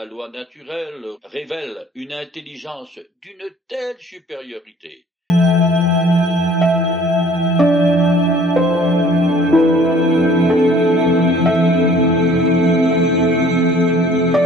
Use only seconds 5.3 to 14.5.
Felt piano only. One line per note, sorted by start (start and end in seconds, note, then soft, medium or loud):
5.30 6.73 A4 medium
6.61 7.62 E5 medium
7.59 8.60 D5 medium
8.56 9.56 C5 medium
9.55 10.54 B4 medium
10.50 11.50 A4 medium
11.46 12.39 E5 medium
14.34 14.46 D5 medium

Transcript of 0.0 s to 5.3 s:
loi naturelle révèle une intelligence d'une telle supériorité